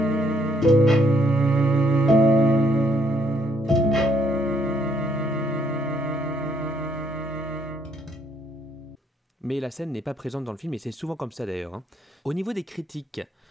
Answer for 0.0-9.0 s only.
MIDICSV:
0, 0, Header, 1, 3, 480
1, 0, Start_track
1, 0, Key_signature, 4, "minor"
1, 0, Tempo, 860832
1, 349, Tempo, 953895
1, 350, Time_signature, 6, 3, 24, 8
1, 829, Tempo, 1027397
1, 1309, Tempo, 1067616
1, 4163, End_track
2, 0, Start_track
2, 0, Title_t, "Felt piano"
2, 0, Program_c, 0, 0
2, 0, Control_c, 0, 64, 127
2, 0, Note_on_c, 0, 42, 41
2, 0, Note_on_c, 0, 57, 34
2, 0, Note_on_c, 0, 63, 31
2, 0, Note_on_c, 0, 69, 57
2, 0, Note_on_c, 0, 75, 38
2, 325, Note_off_c, 0, 57, 0
2, 325, Note_off_c, 0, 69, 0
2, 327, Note_off_c, 0, 63, 0
2, 328, Note_off_c, 0, 75, 0
2, 347, Note_on_c, 0, 45, 42
2, 359, Note_on_c, 0, 71, 60
2, 360, Control_c, 0, 64, 0
2, 365, Note_off_c, 0, 42, 0
2, 462, Control_c, 0, 64, 127
2, 1047, Note_off_c, 0, 45, 0
2, 1053, Note_off_c, 0, 71, 0
2, 1064, Note_on_c, 0, 76, 49
2, 1069, Note_on_c, 0, 57, 31
2, 1071, Note_on_c, 0, 64, 30
2, 1073, Note_on_c, 0, 73, 31
2, 1777, Note_off_c, 0, 76, 0
2, 1780, Note_off_c, 0, 57, 0
2, 1780, Note_off_c, 0, 64, 0
2, 1781, Note_off_c, 0, 73, 0
2, 1795, Note_on_c, 0, 76, 35
2, 1801, Note_on_c, 0, 37, 25
2, 1809, Control_c, 0, 64, 0
2, 1833, Note_on_c, 0, 49, 26
2, 1863, Note_on_c, 0, 56, 27
2, 1890, Note_off_c, 0, 76, 0
2, 1896, Control_c, 0, 64, 127
2, 1896, Note_on_c, 0, 76, 27
2, 1926, Note_on_c, 0, 73, 27
2, 3645, Note_off_c, 0, 37, 0
2, 3678, Note_off_c, 0, 49, 0
2, 3708, Note_off_c, 0, 56, 0
2, 3741, Note_off_c, 0, 76, 0
2, 3771, Note_off_c, 0, 73, 0
2, 4163, End_track
3, 0, Start_track
3, 0, Title_t, "Cello"
3, 0, Program_c, 1, 42
3, 0, Note_on_c, 1, 51, 43
3, 351, Note_on_c, 1, 49, 40
3, 359, Note_off_c, 1, 51, 0
3, 1674, Note_off_c, 1, 49, 0
3, 1797, Note_on_c, 1, 51, 30
3, 3565, Note_off_c, 1, 51, 0
3, 4163, End_track
0, 0, End_of_file